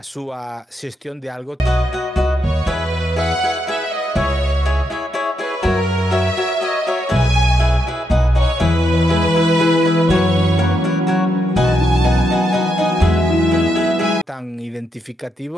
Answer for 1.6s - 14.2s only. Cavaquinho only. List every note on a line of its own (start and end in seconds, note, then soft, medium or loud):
1.65 1.82 F#4 medium
1.65 1.82 B4 medium
1.65 1.82 D#5 medium
1.65 1.83 F#5 medium
1.93 2.07 F#4 soft
1.93 2.07 B4 soft
1.93 2.08 D#5 medium
1.93 2.08 F#5 medium
2.16 2.32 F#4 medium
2.16 2.33 B4 medium
2.16 2.33 D#5 medium
2.16 2.33 F#5 medium
2.67 2.82 E4 medium
2.67 2.83 G#4 medium
2.67 2.83 B4 medium
2.67 2.83 E5 medium
3.16 3.32 E4 medium
3.16 3.32 G#4 medium
3.16 3.33 B4 medium
3.16 3.33 E5 medium
3.43 3.57 E4 soft
3.43 3.57 G#4 soft
3.43 3.58 B4 soft
3.43 3.58 E5 medium
3.67 3.82 E4 medium
3.67 3.83 G#4 medium
3.67 3.83 B4 medium
3.67 3.83 E5 medium
4.15 4.31 E4 medium
4.15 4.31 G#4 medium
4.15 4.31 C#5 medium
4.15 4.32 E5 medium
4.65 4.81 E4 medium
4.65 4.81 G#4 medium
4.65 4.81 C#5 medium
4.65 4.81 E5 medium
4.90 5.04 E4 medium
4.90 5.05 G#4 medium
4.90 5.05 C#5 medium
4.90 5.05 E5 medium
5.13 5.29 E4 medium
5.13 5.30 G#4 medium
5.13 5.30 C#5 medium
5.13 5.30 E5 medium
5.38 5.53 E4 soft
5.38 5.54 G#4 medium
5.38 5.54 C#5 medium
5.38 5.54 E5 soft
5.63 5.79 F#4 medium
5.63 5.79 A#4 medium
5.63 5.79 C#5 medium
5.63 5.79 E5 medium
6.11 6.27 F#4 medium
6.11 6.28 A#4 medium
6.11 6.28 C#5 medium
6.11 6.28 E5 medium
6.37 6.52 F#4 medium
6.37 6.52 A#4 medium
6.37 6.53 C#5 medium
6.37 6.53 E5 soft
6.61 6.77 F#4 soft
6.61 6.77 A#4 medium
6.61 6.78 C#5 medium
6.61 6.78 E5 medium
6.87 7.01 F#4 soft
6.87 7.02 A#4 medium
6.87 7.02 C#5 soft
6.87 7.02 E5 medium
7.09 7.26 E4 medium
7.09 7.26 G#4 medium
7.09 7.26 B4 medium
7.09 7.26 E5 medium
7.59 7.76 E4 soft
7.59 7.76 G#4 medium
7.59 7.76 B4 medium
7.59 7.76 E5 medium
7.87 8.01 E4 soft
7.87 8.02 G#4 soft
7.87 8.02 B4 medium
7.87 8.02 E5 medium
8.10 8.26 D#4 soft
8.10 8.26 B4 medium
8.10 8.27 D#5 medium
8.10 8.27 F#5 medium
8.35 8.50 D#4 soft
8.35 8.50 B4 soft
8.35 8.51 D#5 soft
8.35 8.51 F#5 soft
8.60 8.76 E4 medium
8.60 8.76 G#4 medium
8.60 8.76 B4 medium
8.60 8.76 E5 medium
9.09 9.25 E4 soft
9.09 9.26 G#4 medium
9.09 9.26 B4 soft
9.09 9.26 E5 medium
9.35 9.49 E4 soft
9.35 9.50 G#4 soft
9.35 9.50 B4 medium
9.35 9.50 E5 medium
9.59 9.75 E4 medium
9.59 9.75 G#4 medium
9.59 9.75 B4 medium
9.59 9.76 E5 medium
9.85 9.99 E4 medium
9.85 10.00 G#4 medium
9.85 10.00 B4 medium
9.85 10.00 E5 medium
10.10 10.25 F#4 medium
10.10 10.25 A#4 medium
10.10 10.25 C#5 medium
10.10 10.25 F#5 medium
10.58 10.73 F#4 soft
10.58 10.74 A#4 medium
10.58 10.74 C#5 medium
10.58 10.74 F#5 medium
10.84 10.98 F#4 medium
10.84 10.98 A#4 medium
10.84 10.98 C#5 medium
10.84 10.98 F#5 medium
11.07 11.22 F#4 medium
11.07 11.23 A#4 medium
11.07 11.23 C#5 medium
11.07 11.24 F#5 medium
11.56 11.71 D#4 medium
11.56 11.71 B4 medium
11.56 11.72 D#5 medium
11.56 11.72 F#5 medium
12.04 12.20 D#4 medium
12.04 12.20 B4 medium
12.04 12.20 D#5 soft
12.04 12.21 F#5 medium
12.30 12.44 D#4 soft
12.30 12.45 B4 soft
12.30 12.45 D#5 medium
12.30 12.46 F#5 medium
12.52 12.68 D#4 medium
12.52 12.69 B4 soft
12.52 12.69 D#5 medium
12.52 12.69 F#5 medium
12.78 12.92 D#4 medium
12.78 12.92 B4 soft
12.78 12.93 D#5 soft
12.78 12.93 F#5 soft
13.00 13.17 E4 medium
13.00 13.18 G#4 medium
13.00 13.17 B4 medium
13.00 13.17 E5 medium
13.51 13.67 E4 soft
13.51 13.67 G#4 medium
13.51 13.67 B4 medium
13.51 13.67 E5 medium
13.75 13.90 E4 soft
13.75 13.90 G#4 medium
13.75 13.91 B4 medium
13.75 13.92 E5 medium
13.99 14.16 E4 medium
13.99 14.15 G#4 medium
13.99 14.16 B4 medium
13.99 14.16 E5 medium